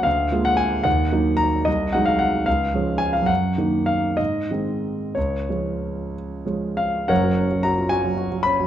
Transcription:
X:1
M:6/8
L:1/16
Q:3/8=73
K:Db
V:1 name="Grand piano"
f3 g a2 g4 b2 | e2 g f g2 f4 a f | g4 f2 e6 | d6 z4 f2 |
[K:F#] [Acf]4 a2 g4 b2 |]
V:2 name="Grand piano" clef=bass
=D,,2 [A,B,F]4 E,,2 [G,B,E]4 | C,,2 [G,A,E]4 D,,2 [F,A,D]4 | G,,2 [E,B,E]4 A,,2 [E,A,C]4 | D,,2 [F,A,D]6 [F,A,D]4 |
[K:F#] [F,,,F,,] F, C F, F E F F, F F, C F, |]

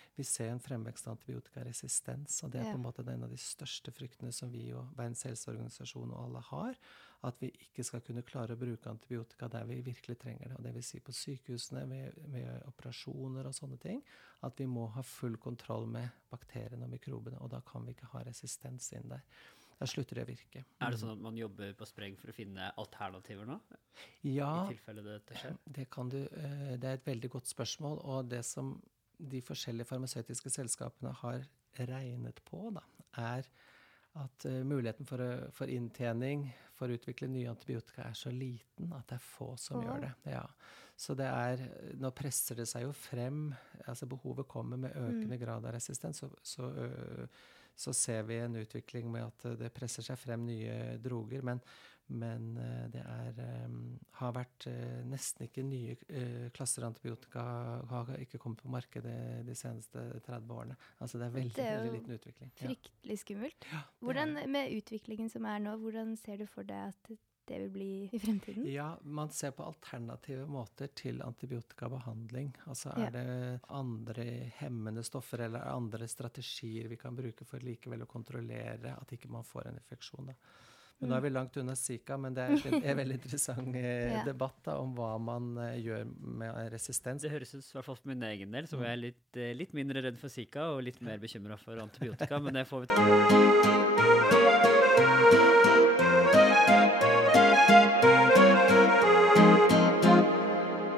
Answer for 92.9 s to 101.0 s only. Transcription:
X:1
M:3/4
L:1/16
Q:1/4=179
K:Fm
V:1 name="Accordion"
A8- A2 z2 | B3 c d2 f2 d2 c2 | B8- B2 z2 | c3 d e2 a2 f2 z2 |
d3 e f2 a2 f2 z2 | B3 c d2 c2 B2 B2 | A8 z4 | F2 z8 z2 |]
V:2 name="Steel-string acoustic guitar"
A,,4 [A,CEG]2 z2 [A,CEG]2 z2 | B,,4 [B,DFA]2 z2 [B,DFA]2 z2 | C,4 [B,C=EG]2 z2 [B,CEG]2 z2 | F,,4 [A,CEF]2 z2 [A,CEF]2 z2 |
B,,4 [A,B,DF]2 z2 [A,B,DF]2 z2 | C,4 [G,B,C=E]2 z2 [G,B,CE]2 z2 | F,,4 [F,A,CE]2 z2 [F,A,CE]2 z2 | [F,A,CE]2 z8 z2 |]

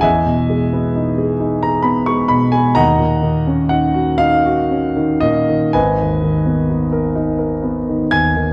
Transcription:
X:1
M:6/8
L:1/16
Q:3/8=43
K:G#m
V:1 name="Grand piano"
[deg]6- [deg] a b c' b g | [dfa]4 f2 ^e4 d2 | [Bdg]6 z4 [gg']2 |]
V:2 name="Grand piano"
E,, B,, G, B, D G D G B, G, B,, G, | D,, A,, D, C D F D F C D, A,, D, | G,,, D,, D, B, D A D A B, D, D,, D, |]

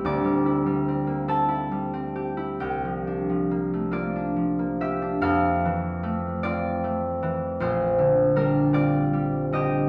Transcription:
X:1
M:6/8
L:1/16
Q:3/8=49
K:F
V:1 name="Harp"
[cdec'd'e']6 [Aa]6 | [Gg]6 [Fd]4 [Ge]2 | [Af]6 [Fd]6 | [Fc]4 [DB]2 [Fd]4 [G_e]2 |]
V:2 name="Harp"
[D,,G,CEG] G, E G, C B, C E G, C G E | C,, F, D F, B, A, B, D F, B, F D | F,,2 E,2 A,2 C2 A,2 E,2 | B,,,2 D,2 G,2 C2 G,2 D,2 |]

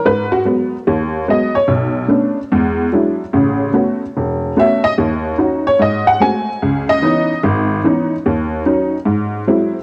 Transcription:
X:1
M:4/4
L:1/8
Q:"Swing" 1/4=146
K:G#phr
V:1 name="Honky-tonk piano"
B F z4 d c | z8 | z6 e d | z3 c d f g2- |
g d3 z4 | z8 |]
V:2 name="Honky-tonk piano"
G,,2 [F,G,B,] z D,,2 [F,G,B,] z | B,,,2 [A,B,C=D] z [E,,G,]2 [F,G,DE] z | [A,,,C,]2 [A,B,CF] z E,,,2 [A,B,CF] z | D,,2 [CDF] z G,,2 [G,A,^B,F] z |
C,,2 [E,B,CD] z G,,,2 [E,B,CD] z | D,,2 [F,CD] z G,,2 [F,G,^B,E] z |]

